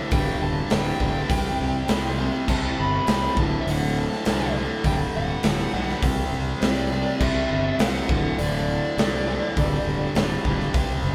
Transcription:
Already playing: D2 A2 D3
0.11 D1 G2 D3 G3 G5, kick, open hi-hat
0.42 D1 A5
0.70 D1 G2 D3 G3 G5, snare, open hi-hat
1.00 D1 G2 D3 G3, kick
1.29 C2 C3 G3 C4, kick, open hi-hat
1.60 C2
1.88 C2 C3 G3 C4, snare, open hi-hat
2.18 C3 G3 C4
2.47 C2 C3 G3 C4 A5, kick, crash
2.78 G1 B5
3.06 C2 C3 G3 C4 B5, snare, open hi-hat
3.36 D1 D2 A2 D3 A5, kick
3.61 E5
3.67 D1 D2 A2 D3 F#5, open hi-hat
4.00 A5
4.12 snare
4.25 C2 D2 A2 D3, snare, open hi-hat
4.56 D2 A2 D3
4.84 D1 G2 D3 G3 G5, kick, open hi-hat
5.15 D1 F#5
5.43 D1 G2 D3 G3, snare, open hi-hat
5.73 B1 G2 D3 G3
5.89 snare
6.02 C2 C3 G3 C4, kick, open hi-hat
6.33 C2
6.61 C2 C3 G3 C4 D5, snare, open hi-hat
6.91 C3 G3 C4
7.21 C2 C3 G3 C4 E5, kick, crash
7.51 G1
7.78 C2 C3 G3 C4 F#5, snare, open hi-hat
8.09 D1 D2 A2 D3, kick
8.38 D1 D2 A2 D3 D5, open hi-hat
8.97 C2 D2 A2 D3, snare, open hi-hat
9.27 D2 A2 D3
9.57 D1 G2 D3 G3, kick, open hi-hat
9.85 D1
10.15 D1 G2 D3 G3, snare, open hi-hat
10.45 D1 G2 D3 G3, kick
10.60 snare
10.74 C2 C3 G3 C4, kick, open hi-hat
11.03 F#1

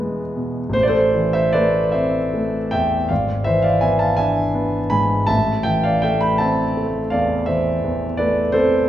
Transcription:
Already playing: B2 E3 G#3 B3
0.36 B2
0.70 A1 C5
0.83 D5
0.88 A4 C5
1.15 E3
1.33 C5 E5
1.53 A3 B4 D5
1.92 C4 C5 E5
2.34 A3
2.71 E2 E5 G5
3.09 G#1 D5 F5
3.44 E3 C5 E5
3.62 D5 F5
3.81 B3 E5 G#5
3.99 F5 A5
4.17 D4 E5 G#5
4.55 B3
4.90 G#2 G#5 B5
5.27 A1 E5 A5
5.63 E3 E5 G5
5.83 D5 F5
6.02 A3 E5 G5
6.21 G5 B5
6.38 C4 E5 A5
6.77 A3
7.10 E2 D5 F5
7.46 E3 C5 E5
7.84 E2
8.17 A3 B4 D5
8.52 C4 A4 C5

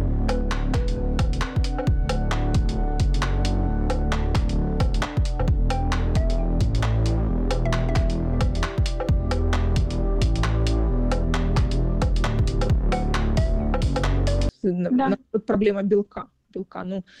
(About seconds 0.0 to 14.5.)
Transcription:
Already playing: C4 D4 A4 F#5
0.07 D1
0.28 B4, closed hi-hat, low woodblock
0.43 D1
0.51 clap
0.74 B4, kick, clap, closed hi-hat
0.88 closed hi-hat
1.19 kick, closed hi-hat, low woodblock
1.33 closed hi-hat
1.41 clap
1.56 kick
1.64 closed hi-hat
1.78 low woodblock
1.87 D1 D5, kick
2.09 closed hi-hat, low woodblock
2.32 clap
2.54 kick, closed hi-hat
2.69 closed hi-hat
3.00 F#1, kick, closed hi-hat
3.14 closed hi-hat
3.22 clap
3.45 closed hi-hat
3.68 D1
3.90 closed hi-hat, low woodblock
4.04 D1
4.12 clap
4.35 kick, clap, closed hi-hat
4.49 closed hi-hat
4.80 D1, kick, closed hi-hat, low woodblock
4.94 closed hi-hat
5.02 clap
5.17 kick
5.25 closed hi-hat
5.39 E1, low woodblock
5.48 E1 E4 G4, kick
5.70 G5, closed hi-hat, low woodblock
5.92 clap
6.15 E5, kick, closed hi-hat
6.30 closed hi-hat
6.61 A1, kick, closed hi-hat
6.75 closed hi-hat
6.83 clap
7.06 closed hi-hat
7.29 E1
7.51 closed hi-hat, low woodblock
7.65 E1 E5
7.73 E5, clap
7.89 E5
7.96 E5, kick, clap, closed hi-hat
8.10 closed hi-hat
8.41 kick, closed hi-hat, low woodblock
8.55 closed hi-hat
8.63 clap
8.78 kick
8.86 closed hi-hat
9.00 low woodblock
9.09 E1, kick
9.31 closed hi-hat, low woodblock
9.53 clap
9.76 kick, closed hi-hat
9.90 closed hi-hat
10.21 A1, kick, closed hi-hat
10.36 closed hi-hat
10.44 clap
10.67 closed hi-hat
10.89 E1
11.12 closed hi-hat, low woodblock
11.26 E1
11.34 clap
11.57 kick, clap, closed hi-hat
11.71 closed hi-hat
12.02 kick, closed hi-hat, low woodblock
12.16 closed hi-hat
12.24 D1, clap
12.39 kick
12.47 closed hi-hat
12.61 closed hi-hat, low woodblock
12.69 D1 C4 D4 A4 F#5, kick
12.92 F#5, open hi-hat, low woodblock
13.15 clap
13.37 E5, kick, open hi-hat
13.74 low woodblock
13.82 F#1, kick, open hi-hat
13.96 closed hi-hat, low woodblock
14.04 clap
14.27 D5, open hi-hat
14.41 closed hi-hat

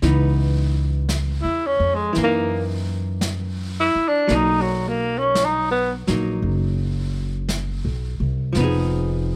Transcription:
0.02 C#2 E3 B3 D#4, brush sweep, snare
1.09 brush sweep, snare, hi-hat pedal
1.42 E2 E4
1.66 C#4
1.80 F2
1.95 G#3
2.13 F#2 E3, brush sweep, snare
2.18 A#3
2.23 A#3 D#4
3.21 brush sweep, snare, hi-hat pedal
3.80 E4
3.96 muted upright bass stroke
4.08 D4
4.27 B1 F#3 A#3, brush sweep, snare
4.32 D#4
4.61 F#3
4.88 A#3
5.19 C#4
5.35 brush sweep, snare, hi-hat pedal
5.44 D#4
5.71 B3
6.07 A#1 F#3 A#3 D#4, snare
6.42 F#1, brush sweep
7.49 brush sweep, snare, hi-hat pedal
7.85 B1
8.20 C2
8.53 F1 F3, brush sweep, snare
8.57 B3 D#4
8.64 G#4

